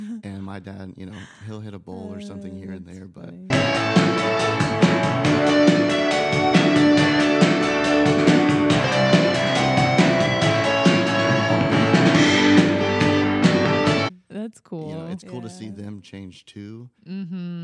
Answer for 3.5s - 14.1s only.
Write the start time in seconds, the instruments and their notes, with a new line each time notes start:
Already playing: tonewheel organ E5
3.53 upright bass A1, twelve-string acoustic guitar A2 E3 A3 C#4 E4, tonewheel organ A4 C#6, lead electric guitar C#5, kick, closed hi-hat
3.74 upright bass A1, twelve-string acoustic guitar C#4 E4, lead electric guitar A4, closed hi-hat
3.79 twelve-string acoustic guitar A3
3.95 upright bass A1, twelve-string acoustic guitar A2 E3 A3 C#4 E4, snare, closed hi-hat
4.17 upright bass A1, clean electric guitar A2 E3, twelve-string acoustic guitar A3 C#4 E4, closed hi-hat
4.39 upright bass A1, twelve-string acoustic guitar E3 A3 C#4 E4, closed hi-hat
4.59 upright bass A1, twelve-string acoustic guitar A3 C#4 E4, kick, closed hi-hat
4.81 twelve-string acoustic guitar A2 E3 A3 C#4 E4, upright bass A2, snare, closed hi-hat
5.03 upright bass E1, kick, closed hi-hat
5.24 upright bass D2, twelve-string acoustic guitar D3 A3 D4 F#4, tonewheel organ F#5 D6, kick, closed hi-hat
5.44 upright bass D2, twelve-string acoustic guitar A3 D4 F#4, closed hi-hat
5.50 lead electric guitar D5
5.66 upright bass A1, twelve-string acoustic guitar D3 A3 D4 F#4, snare, closed hi-hat
5.89 upright bass D3, clean electric guitar D3, twelve-string acoustic guitar A3 D4 F#4, lead electric guitar E5, closed hi-hat
6.09 upright bass D2, twelve-string acoustic guitar D3 A3 D4 F#4, lead electric guitar F#5, closed hi-hat
6.31 upright bass D2, twelve-string acoustic guitar A3 D4 F#4, kick, closed hi-hat
6.53 upright bass D2, twelve-string acoustic guitar D3 A3 D4 F#4, lead electric guitar E5, snare, closed hi-hat
6.76 upright bass D2, lead electric guitar D5, kick, closed hi-hat
6.97 upright bass D2, twelve-string acoustic guitar D3 A3 D4 F#4, kick, closed hi-hat
7.18 upright bass D2, twelve-string acoustic guitar A3 D4 F#4, lead electric guitar A4, closed hi-hat
7.41 upright bass D2, twelve-string acoustic guitar D3 A3 D4 F#4, snare, closed hi-hat
7.63 upright bass D2, clean electric guitar D3, twelve-string acoustic guitar D4 F#4, closed hi-hat
7.67 twelve-string acoustic guitar A3
7.84 upright bass D2, twelve-string acoustic guitar D3 A3 D4, closed hi-hat
7.88 twelve-string acoustic guitar F#4
8.06 upright bass D2, twelve-string acoustic guitar A3 D4 F#4, kick, closed hi-hat
8.17 snare
8.27 upright bass D3, twelve-string acoustic guitar D3 A3 D4 F#4, snare, closed hi-hat
8.49 upright bass C#2, kick, closed hi-hat
8.70 upright bass C2, twelve-string acoustic guitar C3 E3 G3 C4 E4, tonewheel organ G4 E5 C6, kick, closed hi-hat
8.84 lead electric guitar C5
8.91 upright bass C2, twelve-string acoustic guitar G3 C4 E4, lead electric guitar D5, closed hi-hat
9.12 upright bass G1, twelve-string acoustic guitar C3 E3 G3 C4 E4, snare, closed hi-hat
9.34 upright bass C3, clean electric guitar C3 E3, twelve-string acoustic guitar G3 C4 E4, lead electric guitar E5, closed hi-hat
9.45 snare
9.54 upright bass C2, twelve-string acoustic guitar E3 G3 C4, lead electric guitar F#5, closed hi-hat
9.58 twelve-string acoustic guitar E4
9.77 upright bass C2, twelve-string acoustic guitar G3 C4 E4, lead electric guitar F#5, kick, closed hi-hat
9.98 upright bass C2, twelve-string acoustic guitar C3 E3 G3 C4 E4, lead electric guitar E5, snare, closed hi-hat
10.20 upright bass B1, kick, closed hi-hat
10.42 upright bass A1, twelve-string acoustic guitar A2 E3 A3 C#4 E4, tonewheel organ A4 E5 C#6, lead electric guitar E5, kick, closed hi-hat
10.64 upright bass A1, twelve-string acoustic guitar C#4 E4, lead electric guitar C#5, closed hi-hat
10.68 twelve-string acoustic guitar A3
10.85 upright bass A1, twelve-string acoustic guitar A2 E3 A3 C#4 E4, snare, closed hi-hat
11.06 upright bass A1, clean electric guitar A2 E3, twelve-string acoustic guitar A3 C#4 E4, closed hi-hat
11.18 snare
11.27 upright bass A1, twelve-string acoustic guitar E3 A3 C#4 E4, high tom
11.48 upright bass A1, twelve-string acoustic guitar C#4 E4, mid tom
11.53 twelve-string acoustic guitar A3
11.61 kick
11.70 twelve-string acoustic guitar A2 E3 A3 C#4 E4, upright bass A2, mid tom
11.93 upright bass E1, snare
12.05 lead electric guitar C#4, snare
12.14 upright bass G1, twelve-string acoustic guitar G3 B3 D4 A4, lead electric guitar D4, tonewheel organ A4 G5 B5, kick, crash
12.35 upright bass G1, twelve-string acoustic guitar B3 D4 A4
12.56 upright bass G1, twelve-string acoustic guitar G3 B3 D4 A4, snare, closed hi-hat
12.78 upright bass G1, twelve-string acoustic guitar B3 D4 A4, lead electric guitar G4
13.00 upright bass G1, twelve-string acoustic guitar G3 B3 D4 A4, kick, closed hi-hat
13.23 clean electric guitar G3
13.43 upright bass G1, twelve-string acoustic guitar G3 B3 D4 A4, lead electric guitar F#4, snare, closed hi-hat
13.65 upright bass G#1, twelve-string acoustic guitar B3 D4 A4, lead electric guitar G4, kick
13.85 upright bass A1, twelve-string acoustic guitar A2 E3 A3 C#4 E4, lead electric guitar A4, tonewheel organ E5 C#6, kick, closed hi-hat
14.06 twelve-string acoustic guitar E4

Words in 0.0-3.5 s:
and my dad, you know, he'll hit a bowl or something here and there, but